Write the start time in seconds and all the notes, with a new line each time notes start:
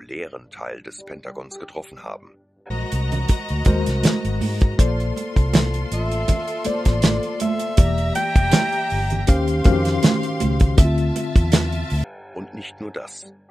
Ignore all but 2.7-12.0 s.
Already playing: A#1 G#3 F#4 A#4 C5 D#5 A#5
2.92 C2, closed hi-hat
3.12 closed hi-hat, low conga
3.28 kick, closed hi-hat, muted conga
3.49 D2, closed hi-hat
3.65 D#2 G#3 F#4 A#4 C5, kick, closed hi-hat, muted conga
3.86 C2, snare, closed hi-hat
4.03 muted fingered electric bass stroke, snare, closed hi-hat, high conga
4.25 G#1, closed hi-hat
4.41 G#2, open hi-hat, high conga
4.61 kick, closed hi-hat
4.78 A#1 A#3 F4 A4 C5 D5 C6, kick, closed hi-hat
5.00 closed hi-hat
5.17 closed hi-hat, muted conga
5.36 C2, kick, closed hi-hat
5.53 snare, closed hi-hat, high conga
5.74 closed hi-hat
5.92 A1 E5, closed hi-hat
6.11 closed hi-hat
6.28 kick, closed hi-hat, muted conga, low conga
6.48 closed hi-hat
6.64 A#3 A4 C5 D5, muted fingered electric bass stroke, closed hi-hat, muted conga
6.85 A1, kick, snare, closed hi-hat
7.02 D5, snare, closed hi-hat, high conga
7.23 closed hi-hat
7.40 E5, closed hi-hat, high conga
7.59 closed hi-hat
7.77 E1 E3 A#3 G4 D5 E5 A#5, kick, closed hi-hat
7.98 closed hi-hat
8.15 G5, closed hi-hat, muted conga
8.36 F1, kick, closed hi-hat
8.52 snare, closed hi-hat, high conga
8.72 closed hi-hat
8.90 G1, open hi-hat
9.10 closed hi-hat, low conga
9.27 D#2 D#3 C#4 G4 C5 F5 C6, kick, closed hi-hat
9.48 closed hi-hat
9.64 F2 D#3 C#4 F#4 C5 F5, kick, closed hi-hat, muted conga
9.72 G4
9.85 snare, closed hi-hat
10.03 snare, closed hi-hat, high conga
10.23 closed hi-hat
10.40 C#2, closed hi-hat, high conga
10.60 kick, closed hi-hat
10.77 D2 D3 C4 E4 F4 E5 A5, kick, closed hi-hat
10.84 F4
10.98 closed hi-hat
11.16 closed hi-hat, muted conga
11.36 E2, kick, closed hi-hat
11.52 snare, closed hi-hat, high conga
11.72 closed hi-hat
11.90 D2, open hi-hat